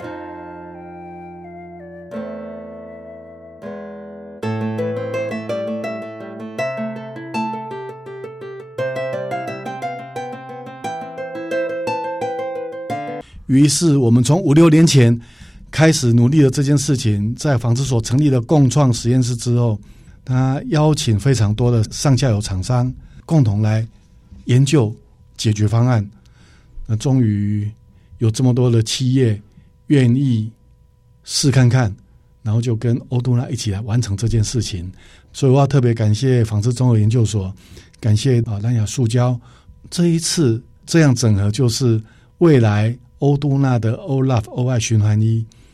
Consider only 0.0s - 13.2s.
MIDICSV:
0, 0, Header, 1, 3, 480
1, 0, Start_track
1, 0, Key_signature, 0, "minor"
1, 0, Tempo, 693642
1, 41, Time_signature, 3, 2, 24, 8
1, 1002, Tempo, 742574
1, 2922, Tempo, 729040
1, 5322, Tempo, 691244
1, 8896, End_track
2, 0, Start_track
2, 0, Title_t, "Flute"
2, 0, Program_c, 0, 73
2, 34, Note_on_c, 0, 81, 85
2, 515, Note_on_c, 0, 79, 83
2, 526, Note_off_c, 0, 81, 0
2, 999, Note_on_c, 0, 77, 72
2, 1009, Note_off_c, 0, 79, 0
2, 1229, Note_on_c, 0, 74, 69
2, 1239, Note_off_c, 0, 77, 0
2, 1470, Note_on_c, 0, 76, 59
2, 1480, Note_off_c, 0, 74, 0
2, 2678, Note_off_c, 0, 76, 0
2, 8896, End_track
3, 0, Start_track
3, 0, Title_t, "Nylon-string guitar"
3, 0, Program_c, 1, 24
3, 0, Note_on_c, 1, 41, 60
3, 17, Note_on_c, 1, 53, 48
3, 28, Note_on_c, 1, 63, 54
3, 1429, Note_off_c, 1, 41, 0
3, 1432, Note_on_c, 1, 40, 52
3, 1438, Note_off_c, 1, 53, 0
3, 1444, Note_off_c, 1, 63, 0
3, 1447, Note_on_c, 1, 57, 42
3, 1462, Note_on_c, 1, 60, 41
3, 2394, Note_off_c, 1, 40, 0
3, 2402, Note_off_c, 1, 57, 0
3, 2404, Note_on_c, 1, 40, 45
3, 2409, Note_off_c, 1, 60, 0
3, 2413, Note_on_c, 1, 56, 37
3, 2431, Note_on_c, 1, 59, 36
3, 2887, Note_off_c, 1, 40, 0
3, 2891, Note_off_c, 1, 56, 0
3, 2901, Note_off_c, 1, 59, 0
3, 2927, Note_on_c, 1, 45, 73
3, 2930, Note_on_c, 1, 69, 96
3, 3047, Note_on_c, 1, 57, 55
3, 3155, Note_off_c, 1, 69, 0
3, 3159, Note_on_c, 1, 52, 51
3, 3163, Note_on_c, 1, 71, 88
3, 3235, Note_off_c, 1, 57, 0
3, 3282, Note_on_c, 1, 60, 58
3, 3349, Note_off_c, 1, 52, 0
3, 3387, Note_off_c, 1, 71, 0
3, 3394, Note_on_c, 1, 52, 54
3, 3395, Note_on_c, 1, 72, 92
3, 3467, Note_off_c, 1, 60, 0
3, 3506, Note_off_c, 1, 72, 0
3, 3508, Note_on_c, 1, 57, 53
3, 3509, Note_on_c, 1, 76, 87
3, 3582, Note_off_c, 1, 52, 0
3, 3627, Note_off_c, 1, 76, 0
3, 3628, Note_on_c, 1, 55, 48
3, 3630, Note_on_c, 1, 74, 94
3, 3698, Note_off_c, 1, 57, 0
3, 3747, Note_off_c, 1, 55, 0
3, 3748, Note_on_c, 1, 57, 52
3, 3853, Note_off_c, 1, 74, 0
3, 3856, Note_on_c, 1, 76, 92
3, 3861, Note_on_c, 1, 55, 50
3, 3938, Note_off_c, 1, 57, 0
3, 3975, Note_on_c, 1, 57, 56
3, 3983, Note_off_c, 1, 55, 0
3, 4097, Note_on_c, 1, 55, 48
3, 4171, Note_off_c, 1, 57, 0
3, 4221, Note_off_c, 1, 55, 0
3, 4224, Note_on_c, 1, 57, 49
3, 4320, Note_off_c, 1, 76, 0
3, 4322, Note_off_c, 1, 45, 0
3, 4345, Note_off_c, 1, 57, 0
3, 4347, Note_on_c, 1, 48, 70
3, 4349, Note_on_c, 1, 76, 106
3, 4472, Note_on_c, 1, 57, 52
3, 4595, Note_on_c, 1, 69, 54
3, 4674, Note_off_c, 1, 57, 0
3, 4726, Note_on_c, 1, 64, 55
3, 4798, Note_off_c, 1, 69, 0
3, 4829, Note_off_c, 1, 76, 0
3, 4847, Note_on_c, 1, 81, 93
3, 4849, Note_on_c, 1, 57, 55
3, 4922, Note_off_c, 1, 64, 0
3, 4972, Note_on_c, 1, 69, 52
3, 5041, Note_off_c, 1, 57, 0
3, 5088, Note_on_c, 1, 67, 47
3, 5159, Note_off_c, 1, 69, 0
3, 5204, Note_off_c, 1, 67, 0
3, 5207, Note_on_c, 1, 69, 56
3, 5320, Note_on_c, 1, 67, 44
3, 5395, Note_off_c, 1, 69, 0
3, 5442, Note_off_c, 1, 67, 0
3, 5442, Note_on_c, 1, 69, 55
3, 5536, Note_off_c, 1, 81, 0
3, 5564, Note_on_c, 1, 67, 49
3, 5639, Note_off_c, 1, 69, 0
3, 5688, Note_off_c, 1, 67, 0
3, 5692, Note_on_c, 1, 69, 53
3, 5785, Note_off_c, 1, 48, 0
3, 5813, Note_off_c, 1, 69, 0
3, 5821, Note_on_c, 1, 48, 69
3, 5823, Note_on_c, 1, 72, 97
3, 5938, Note_off_c, 1, 72, 0
3, 5940, Note_on_c, 1, 60, 51
3, 5945, Note_on_c, 1, 76, 87
3, 6059, Note_off_c, 1, 76, 0
3, 6060, Note_on_c, 1, 55, 54
3, 6062, Note_on_c, 1, 74, 86
3, 6130, Note_off_c, 1, 60, 0
3, 6177, Note_off_c, 1, 74, 0
3, 6187, Note_on_c, 1, 64, 57
3, 6188, Note_on_c, 1, 77, 90
3, 6249, Note_off_c, 1, 55, 0
3, 6299, Note_off_c, 1, 77, 0
3, 6302, Note_on_c, 1, 76, 97
3, 6307, Note_on_c, 1, 55, 53
3, 6372, Note_off_c, 1, 64, 0
3, 6417, Note_off_c, 1, 76, 0
3, 6427, Note_on_c, 1, 60, 51
3, 6430, Note_on_c, 1, 79, 87
3, 6490, Note_off_c, 1, 55, 0
3, 6539, Note_off_c, 1, 79, 0
3, 6540, Note_on_c, 1, 59, 48
3, 6542, Note_on_c, 1, 77, 96
3, 6610, Note_off_c, 1, 60, 0
3, 6655, Note_off_c, 1, 59, 0
3, 6658, Note_on_c, 1, 60, 53
3, 6765, Note_off_c, 1, 77, 0
3, 6776, Note_on_c, 1, 59, 48
3, 6777, Note_on_c, 1, 79, 99
3, 6845, Note_off_c, 1, 60, 0
3, 6892, Note_on_c, 1, 60, 53
3, 6893, Note_off_c, 1, 59, 0
3, 7007, Note_on_c, 1, 59, 51
3, 7080, Note_off_c, 1, 60, 0
3, 7125, Note_off_c, 1, 59, 0
3, 7127, Note_on_c, 1, 60, 51
3, 7221, Note_off_c, 1, 48, 0
3, 7228, Note_off_c, 1, 79, 0
3, 7245, Note_off_c, 1, 60, 0
3, 7250, Note_on_c, 1, 52, 73
3, 7252, Note_on_c, 1, 79, 110
3, 7369, Note_on_c, 1, 60, 52
3, 7483, Note_on_c, 1, 72, 55
3, 7558, Note_off_c, 1, 60, 0
3, 7604, Note_on_c, 1, 64, 57
3, 7675, Note_off_c, 1, 72, 0
3, 7706, Note_off_c, 1, 79, 0
3, 7716, Note_on_c, 1, 72, 106
3, 7720, Note_on_c, 1, 76, 58
3, 7795, Note_off_c, 1, 64, 0
3, 7834, Note_off_c, 1, 72, 0
3, 7842, Note_on_c, 1, 72, 59
3, 7912, Note_off_c, 1, 76, 0
3, 7966, Note_on_c, 1, 71, 51
3, 7966, Note_on_c, 1, 81, 104
3, 8031, Note_off_c, 1, 72, 0
3, 8082, Note_off_c, 1, 71, 0
3, 8083, Note_on_c, 1, 72, 59
3, 8189, Note_off_c, 1, 81, 0
3, 8204, Note_on_c, 1, 71, 50
3, 8204, Note_on_c, 1, 79, 86
3, 8270, Note_off_c, 1, 72, 0
3, 8319, Note_off_c, 1, 71, 0
3, 8324, Note_on_c, 1, 72, 61
3, 8439, Note_on_c, 1, 71, 50
3, 8511, Note_off_c, 1, 72, 0
3, 8557, Note_off_c, 1, 71, 0
3, 8557, Note_on_c, 1, 72, 55
3, 8651, Note_off_c, 1, 52, 0
3, 8659, Note_off_c, 1, 79, 0
3, 8677, Note_off_c, 1, 72, 0
3, 8678, Note_on_c, 1, 50, 75
3, 8678, Note_on_c, 1, 77, 105
3, 8801, Note_on_c, 1, 59, 59
3, 8896, Note_off_c, 1, 50, 0
3, 8896, Note_off_c, 1, 59, 0
3, 8896, Note_off_c, 1, 77, 0
3, 8896, End_track
0, 0, End_of_file